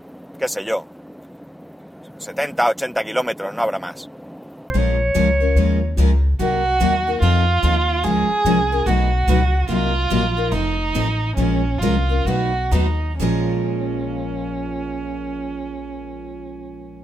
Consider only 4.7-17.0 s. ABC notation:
X:1
M:4/4
L:1/8
Q:"Swing" 1/4=143
K:Bbm
V:1 name="Clarinet"
d6 z2 | z8 | z8 | z8 |
z8 | z8 | z8 |]
V:2 name="Violin"
z8 | G4 F4 | A4 ^F4 | F4 E4 |
D2 F2 ^F2 ^D2 | D8- | D8 |]
V:3 name="Steel-string acoustic guitar"
[F,A,DFB] z [F,A,DFB] [DFB] [F,A,DFB] z [F,A,DFB] z | [C,G,B,EB] z [C,G,B,EB] [B,EB] [F,CE=A] z [F,CEA] z | [F,A,DFB] z [F,A,DFB] [DFB] [=B,,^F,=A,^D^F] z [B,,F,A,DF] z | [C,G,B,EB] z [C,G,B,EB] [B,EB] [F,CE=A] z [F,CEA] z |
[F,A,DFB] z [F,A,DFB] [DFB] [=B,,^F,=A,^D^F] z [B,,F,A,DF] z | [B,,F,A,DFB]8- | [B,,F,A,DFB]8 |]
V:4 name="Steel-string acoustic guitar"
[F,A,DFB] z [F,A,DFB] z [F,A,DFB] z [F,A,DFB] z | [C,G,B,EB] z [C,G,B,EB] z [F,CE=A] z [F,CEA] z | [F,A,DFB] z [F,A,DFB] z [=B,,^F,=A,^D^F=B] z [B,,F,A,DFB] z | [C,G,B,EB] z [C,G,B,EB] z [F,CE=A] z [F,CEA] z |
[F,A,DFB] z [F,A,DFB] z [=B,,^F,=A,^D^F=B] z [B,,F,A,DFB] z | [B,,F,A,DFB]8- | [B,,F,A,DFB]8 |]
V:5 name="Upright bass" clef=bass
B,,,2 D,,2 E,,2 D,,2 | C,,2 E,,2 F,,2 E,,2 | D,, z C,,2 =B,,,2 D,,2 | C,,2 B,,,2 F,,,2 =A,,,2 |
B,,,2 C,,2 =B,,,2 ^D,,2 | B,,,8- | B,,,8 |]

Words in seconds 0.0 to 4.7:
qué sé yo, 70, 80 kilómetros, no habrá más.